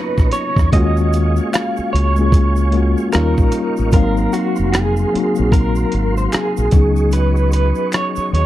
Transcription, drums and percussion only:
0.18 kick, cross-stick, shaker
0.31 cross-stick, closed hi-hat, shaker
0.56 kick, cross-stick, shaker
0.73 kick, closed hi-hat, shaker
0.97 shaker
1.13 closed hi-hat, shaker
1.36 shaker
1.53 finger snap, cross-stick, closed hi-hat, shaker
1.77 shaker
1.95 closed hi-hat
2.16 shaker
2.32 kick, closed hi-hat, shaker
2.56 shaker
2.72 closed hi-hat
2.97 shaker
3.12 finger snap, cross-stick, closed hi-hat, shaker
3.37 kick, shaker
3.52 closed hi-hat, shaker
3.77 shaker
3.92 kick, closed hi-hat, shaker
4.17 shaker
4.33 closed hi-hat, shaker
4.56 shaker
4.74 finger snap, cross-stick, closed hi-hat, shaker
4.96 shaker
5.15 closed hi-hat
5.35 shaker
5.52 kick, closed hi-hat, shaker
5.75 shaker
5.92 closed hi-hat
6.17 shaker
6.32 finger snap, cross-stick, closed hi-hat, shaker
6.57 shaker
6.71 kick, closed hi-hat, shaker
6.96 shaker
7.12 closed hi-hat, shaker
7.36 shaker
7.52 closed hi-hat, shaker
7.75 shaker
7.92 finger snap, cross-stick, closed hi-hat, shaker
8.16 shaker
8.35 closed hi-hat

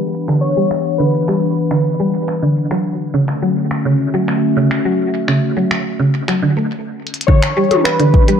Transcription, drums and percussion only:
0.28 finger snap
0.71 finger snap
1.28 finger snap
1.71 finger snap
2.28 finger snap
2.71 finger snap
3.28 finger snap
3.71 finger snap
4.28 finger snap
4.71 finger snap
5.28 finger snap
5.71 finger snap
6.28 finger snap
7.07 closed hi-hat
7.14 closed hi-hat
7.21 closed hi-hat
7.28 kick
7.42 finger snap
7.71 closed hi-hat, high tom
7.85 finger snap
8.00 closed hi-hat
8.14 kick
8.28 closed hi-hat

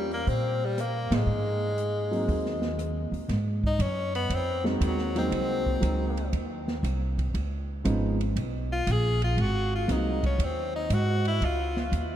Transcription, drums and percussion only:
0.11 open hi-hat
0.27 kick, open hi-hat
0.78 cross-stick, closed hi-hat
1.12 snare, ride
1.78 closed hi-hat
2.13 open hi-hat
2.28 kick, open hi-hat
2.46 snare
2.62 snare
2.79 cross-stick, closed hi-hat
3.14 open hi-hat
3.29 kick, snare, ride
3.64 kick
3.80 kick, hi-hat pedal, ride
4.15 ride
4.30 kick, ride
4.65 snare
4.81 kick, hi-hat pedal, ride
4.98 snare
5.15 snare, ride
5.32 kick, ride
5.66 kick
5.82 kick, hi-hat pedal, ride
6.17 ride
6.33 kick, ride
6.68 snare
6.84 kick, hi-hat pedal, ride
7.19 kick, ride
7.34 kick, ride
7.85 kick, hi-hat pedal, ride
8.21 ride
8.36 kick, ride
8.87 kick, hi-hat pedal, ride
9.22 ride
9.38 kick, ride
9.88 kick, snare, hi-hat pedal, ride
10.23 kick, ride
10.39 kick, ride
10.90 kick, hi-hat pedal, ride
11.25 ride
11.41 kick, ride
11.77 snare
11.92 kick, hi-hat pedal, ride

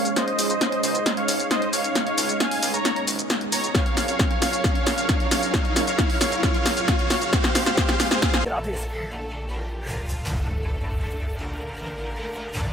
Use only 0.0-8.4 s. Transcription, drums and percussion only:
0.05 closed hi-hat, shaker
0.16 snare, closed hi-hat, shaker
0.28 closed hi-hat
0.39 open hi-hat, shaker
0.50 closed hi-hat, shaker
0.61 snare, closed hi-hat, shaker
0.72 closed hi-hat
0.84 open hi-hat, shaker
0.95 closed hi-hat, shaker
1.06 snare, closed hi-hat, shaker
1.17 closed hi-hat
1.28 open hi-hat, shaker
1.40 closed hi-hat, shaker
1.51 snare, closed hi-hat, shaker
1.62 closed hi-hat
1.73 open hi-hat, shaker
1.84 closed hi-hat, shaker
1.95 snare, closed hi-hat, shaker
2.07 closed hi-hat
2.18 open hi-hat, shaker
2.29 closed hi-hat, shaker
2.40 snare, closed hi-hat, shaker
2.51 open hi-hat
2.63 open hi-hat, shaker
2.74 closed hi-hat, shaker
2.85 snare, closed hi-hat, shaker
2.96 closed hi-hat
3.07 open hi-hat, shaker
3.19 closed hi-hat, shaker
3.30 snare, closed hi-hat, shaker
3.41 closed hi-hat
3.52 open hi-hat, shaker
3.64 closed hi-hat, shaker
3.75 kick, snare, closed hi-hat, shaker
3.86 closed hi-hat
3.97 snare, open hi-hat, shaker
4.08 closed hi-hat, shaker
4.19 kick, snare, closed hi-hat, shaker
4.31 closed hi-hat
4.42 snare, open hi-hat, shaker
4.53 closed hi-hat, shaker
4.64 kick, snare, closed hi-hat, shaker
4.75 closed hi-hat
4.87 snare, open hi-hat, shaker
4.98 closed hi-hat, shaker
5.09 kick, snare, closed hi-hat, shaker
5.20 closed hi-hat
5.31 snare, open hi-hat, shaker
5.43 closed hi-hat, shaker
5.54 kick, snare, closed hi-hat, shaker
5.65 closed hi-hat
5.76 snare, open hi-hat, shaker
5.87 closed hi-hat, shaker
5.98 kick, snare, closed hi-hat, shaker
6.10 open hi-hat
6.21 snare, open hi-hat, shaker
6.32 closed hi-hat, shaker
6.43 kick, snare, closed hi-hat, shaker
6.54 closed hi-hat
6.66 snare, open hi-hat, shaker
6.77 closed hi-hat, shaker
6.88 kick, snare, closed hi-hat, shaker
6.99 closed hi-hat
7.10 snare, open hi-hat, shaker
7.22 closed hi-hat, shaker
7.33 kick, snare, closed hi-hat, shaker
7.44 snare, closed hi-hat
7.55 snare, open hi-hat, shaker
7.66 snare, closed hi-hat, shaker
7.77 kick, snare, closed hi-hat, shaker
7.89 snare, closed hi-hat
8.00 snare, open hi-hat, shaker
8.11 snare, closed hi-hat, shaker
8.22 kick, snare, closed hi-hat, shaker
8.34 snare, closed hi-hat

